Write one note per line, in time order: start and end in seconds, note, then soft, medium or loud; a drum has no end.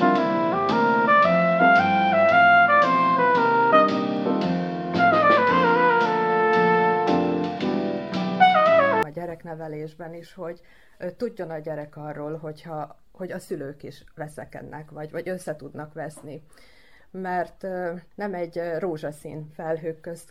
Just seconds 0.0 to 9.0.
0.00 0.15 A#1 medium
0.00 1.20 D3 medium
0.00 0.15 G3 medium
0.00 0.16 G3 medium
0.00 0.13 A#3 medium
0.00 0.16 C4 medium
0.00 0.16 D4 medium
0.00 0.16 E4 medium
0.00 0.16 F4 medium
0.00 0.20 F4 medium
0.00 0.16 A#4 medium
0.15 0.34 C2 medium
0.15 0.55 C3 soft
0.15 0.55 E3 medium
0.15 1.22 A#3 medium
0.15 0.55 A#3 medium
0.15 1.20 E4 medium
0.15 0.54 E4 medium
0.15 3.32 C5 medium
0.15 ride medium
0.20 0.56 D4 medium
0.34 0.51 A#1 medium
0.52 0.69 G1 medium
0.52 0.73 G4 medium
0.68 1.21 D2 loud
0.68 1.07 C3 medium
0.68 1.08 E3 medium
0.68 1.08 A#3 medium
0.68 1.08 D4 medium
0.68 1.07 A#4 medium
0.68 hi-hat pedal medium
0.68 ride medium
1.08 1.26 D5 loud
1.21 1.74 F2 medium
1.21 1.60 F2 soft
1.21 1.61 E3 medium
1.21 3.33 A3 medium
1.21 1.62 A3 medium
1.21 3.32 E4 medium
1.21 3.33 F4 medium
1.21 1.61 E5 loud
1.21 ride medium
1.25 1.62 C4 medium
1.59 1.75 G3 medium
1.59 1.75 C4 medium
1.59 1.75 E4 medium
1.59 1.75 F4 medium
1.59 1.75 A4 medium
1.59 1.81 F5 loud
1.75 2.14 F2 medium
1.75 2.27 G2 loud
1.75 2.14 E3 medium
1.75 2.15 A3 medium
1.75 2.15 C4 medium
1.75 2.14 G5 loud
1.75 hi-hat pedal medium
1.75 ride medium
2.13 2.34 E5 loud
2.29 2.67 F2 soft
2.29 2.81 A2 medium
2.29 2.67 E3 soft
2.29 2.68 A3 medium
2.29 2.67 F5 loud
2.29 ride medium
2.33 2.69 C4 medium
2.68 2.85 D5 loud
2.81 3.20 F2 medium
2.81 3.33 B2 loud
2.81 3.20 E3 medium
2.81 3.21 A3 medium
2.81 3.21 C4 medium
2.81 3.18 C5 medium
2.81 hi-hat pedal medium
2.81 ride medium
3.18 3.39 B4 medium
3.33 3.86 C3 medium
3.33 3.73 C3 soft
3.33 5.29 D#3 medium
3.33 4.40 A#3 medium
3.33 3.73 A#3 soft
3.33 5.29 C4 medium
3.33 3.74 D#4 medium
3.33 4.39 G4 medium
3.33 3.74 G4 medium
3.33 ride medium
3.38 3.72 A#4 medium
3.71 4.21 G3 medium
3.71 4.21 C4 medium
3.71 4.21 D4 medium
3.71 4.21 D#4 medium
3.71 4.21 A#4 medium
3.71 3.82 D#5 loud
3.88 4.40 A#2 medium
3.88 4.26 C3 medium
3.88 4.27 A#3 medium
3.88 4.27 D#4 medium
3.88 4.27 G4 medium
3.88 hi-hat pedal medium
3.88 ride medium
4.25 4.40 G3 medium
4.25 4.40 C4 medium
4.25 4.40 D#4 medium
4.25 4.40 F4 medium
4.25 4.40 A4 medium
4.40 4.93 F2 medium
4.40 4.79 F3 medium
4.40 5.29 A3 medium
4.40 4.79 C4 medium
4.40 4.80 D#4 medium
4.40 5.29 F4 medium
4.40 4.80 A4 medium
4.40 ride medium
4.93 5.46 A2 loud
4.93 5.32 F3 medium
4.93 5.32 C4 medium
4.93 5.32 D#4 medium
4.93 5.33 A4 medium
4.93 snare medium
4.93 hi-hat pedal medium
4.98 5.13 F5 medium
5.12 5.24 D#5 medium
5.12 snare medium
5.23 5.39 D5 loud
5.29 snare medium
5.38 5.53 B4 medium
5.46 5.99 F2 medium
5.46 5.84 A#2 soft
5.46 8.63 D3 medium
5.46 5.85 F3 soft
5.46 7.57 A3 medium
5.46 5.86 A3 medium
5.46 7.57 A#3 medium
5.46 5.80 A#3 medium
5.46 5.80 C4 medium
5.46 5.81 D4 medium
5.46 7.57 F4 medium
5.46 5.80 F4 medium
5.46 5.80 A4 medium
5.46 kick medium
5.46 crash medium
5.50 5.86 D4 medium
5.50 5.66 C5 loud
5.64 5.77 A#4 medium
5.76 5.91 B4 loud
5.90 6.07 A#4 medium
6.00 6.52 D2 medium
6.00 6.39 A#2 soft
6.00 6.39 F3 medium
6.00 6.39 A3 medium
6.00 6.40 D4 medium
6.00 hi-hat pedal medium
6.00 ride medium
6.05 7.62 A4 loud
6.53 7.05 A#1 medium
6.53 6.91 A#2 soft
6.53 6.92 F3 soft
6.53 6.92 A3 medium
6.53 6.93 D4 medium
6.53 ride medium
7.06 7.58 F1 medium
7.06 7.44 A#2 medium
7.06 7.44 F3 medium
7.06 7.45 A3 medium
7.06 7.39 A#3 medium
7.06 7.39 C4 medium
7.06 7.39 D4 medium
7.06 7.45 D4 medium
7.06 7.39 F4 medium
7.06 7.39 G4 medium
7.06 hi-hat pedal medium
7.06 ride medium
7.44 ride soft
7.58 8.11 E1 medium
7.58 7.98 E3 soft
7.58 9.03 G3 medium
7.58 7.93 G3 medium
7.58 8.64 B3 medium
7.58 7.93 B3 soft
7.58 7.93 D4 soft
7.58 9.03 E4 medium
7.58 7.93 E4 soft
7.58 7.93 F#4 medium
7.58 ride medium
7.62 7.99 B3 medium
7.62 7.99 D4 medium
7.62 8.00 G4 medium
8.12 8.64 B1 medium
8.12 8.51 E3 medium
8.12 8.51 B3 medium
8.12 8.52 D4 medium
8.12 hi-hat pedal medium
8.12 ride medium
8.16 8.52 G4 medium
8.41 8.57 F#5 loud
8.49 ride soft
8.55 8.68 D#5 loud
8.65 9.03 A1 medium
8.65 9.03 A2 soft
8.65 9.03 C#3 medium
8.65 9.03 G3 soft
8.65 9.03 A3 medium
8.65 9.03 C#4 medium
8.65 8.81 E5 loud
8.65 ride medium
8.71 9.03 E4 medium
8.80 8.94 C#5 medium
8.93 9.03 A4 loud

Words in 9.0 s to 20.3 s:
a gyereknevelésben is, hogy tudjon a gyerek arról, hogyha, hogy a szülők is veszekednek, vagy, vagy össze tudnak veszni mert nem egy rózsaszín felhők közt